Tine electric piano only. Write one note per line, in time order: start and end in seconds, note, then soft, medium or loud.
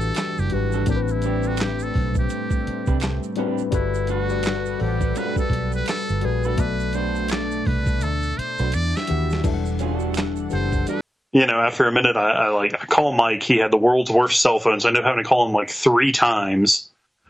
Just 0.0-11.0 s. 0.00 0.51 E3 medium
0.00 0.52 D4 medium
0.00 0.52 F#4 medium
0.00 0.53 G4 medium
0.00 0.89 A4 loud
0.00 0.54 B4 medium
0.51 0.81 E3 medium
0.51 0.82 D4 medium
0.51 0.82 F#4 medium
0.51 0.82 G4 medium
0.51 0.83 B4 medium
0.86 2.03 A2 medium
0.86 2.04 G3 medium
0.86 2.04 C4 medium
0.86 2.04 D4 medium
0.86 0.96 A#4 medium
0.96 2.08 B4 loud
3.36 3.67 A2 medium
3.36 3.67 G3 medium
3.36 3.68 C4 medium
3.36 3.68 D4 medium
3.36 3.68 B4 medium
3.71 4.17 G3 medium
3.71 4.17 F#4 medium
3.71 4.18 A4 medium
3.71 4.18 B4 loud
4.29 4.71 G3 medium
4.29 4.71 F#4 medium
4.29 4.72 A4 medium
4.29 4.72 D5 medium
4.79 5.96 G3 medium
4.79 5.97 A4 medium
4.79 4.89 C5 medium
4.79 5.96 F#5 medium
4.88 6.01 D5 medium
6.22 6.53 G3 medium
6.22 6.53 F#4 medium
6.22 6.54 A4 medium
6.22 6.54 B4 medium
6.57 7.74 B2 loud
6.57 7.75 A3 medium
6.57 7.75 A4 medium
6.57 7.76 D5 loud
9.08 9.38 E3 medium
9.08 9.39 D4 medium
9.08 9.39 G4 medium
9.08 9.40 F#5 medium
9.44 10.33 E3 medium
9.44 10.34 G3 medium
9.44 10.34 D4 medium
9.44 10.34 A4 medium
9.44 9.53 E5 medium
9.54 10.38 F#5 loud
10.50 11.01 E3 medium
10.50 11.01 D4 medium
10.50 11.01 G4 medium
10.50 11.01 A4 medium
10.50 11.01 F#5 medium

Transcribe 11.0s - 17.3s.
you know, after a minute, I, I like I call Mike. He had the world's worst cell phone, so I ended up having to call him like three times.